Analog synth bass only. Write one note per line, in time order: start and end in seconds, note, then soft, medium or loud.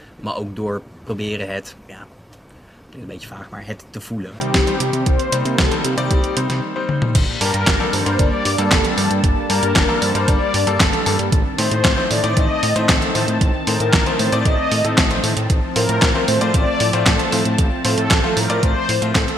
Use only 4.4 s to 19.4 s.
4.41 4.52 C3 medium
4.54 4.65 C2 medium
4.80 4.91 C3 medium
4.93 5.04 C3 medium
5.06 5.17 C2 loud
5.32 5.43 C3 medium
5.45 5.56 C3 medium
5.59 5.69 C2 medium
5.85 5.96 C3 medium
5.98 6.09 C3 medium
6.11 6.22 C2 medium
6.37 6.48 C3 medium
6.50 6.61 C3 medium
7.15 7.26 G1 loud
7.41 7.52 G2 medium
7.54 7.65 G2 loud
7.67 7.78 G1 medium
7.93 8.04 G2 medium
8.06 8.17 G2 loud
8.19 8.30 G1 medium
8.45 8.56 G2 medium
8.58 8.69 G2 medium
8.72 8.83 G1 medium
8.97 9.08 G2 medium
9.11 9.22 G2 loud
9.24 9.35 G1 loud
9.50 9.61 G2 medium
9.63 9.74 G2 medium
9.76 9.87 G1 medium
10.02 10.13 G2 medium
10.15 10.26 G2 medium
10.28 10.39 G1 medium
10.54 10.65 G2 loud
10.67 10.78 G2 loud
10.80 10.91 G1 loud
11.06 11.17 G2 loud
11.19 11.30 G2 medium
11.32 11.43 A1 loud
11.58 11.69 A2 medium
11.71 11.82 A2 loud
11.85 11.96 A1 medium
12.11 12.22 A2 medium
12.24 12.35 A2 medium
12.37 12.48 A1 medium
12.63 12.74 A2 medium
12.76 12.87 A2 medium
12.89 13.00 A1 medium
13.15 13.26 A2 medium
13.28 13.39 A2 loud
13.41 13.52 A1 loud
13.67 13.78 A2 medium
13.80 13.91 A2 loud
13.93 14.04 A1 medium
14.19 14.30 A2 medium
14.32 14.43 A2 medium
14.45 14.56 A1 medium
14.72 14.83 A2 medium
14.85 14.96 A2 medium
14.98 15.20 A1 medium
15.24 15.35 A2 loud
15.37 15.48 A2 loud
15.50 15.61 A1 loud
15.76 15.87 A2 medium
15.89 16.00 A2 medium
16.02 16.13 A1 medium
16.28 16.39 A2 medium
16.41 16.52 A2 medium
16.54 16.65 A1 medium
16.80 16.91 A2 medium
16.93 17.04 A2 medium
17.06 17.17 A1 medium
17.33 17.44 A2 medium
17.46 17.56 A2 medium
17.59 17.70 A1 loud
17.85 17.96 A2 medium
17.98 18.09 A2 loud
18.11 18.22 A1 medium
18.37 18.48 A2 medium
18.50 18.61 A2 medium
18.63 18.74 A1 loud
18.89 19.00 A2 medium
19.02 19.13 A2 medium
19.15 19.26 A1 medium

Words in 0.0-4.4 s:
Maar ook door proberen het, ja, een beetje vaag, maar het te voelen.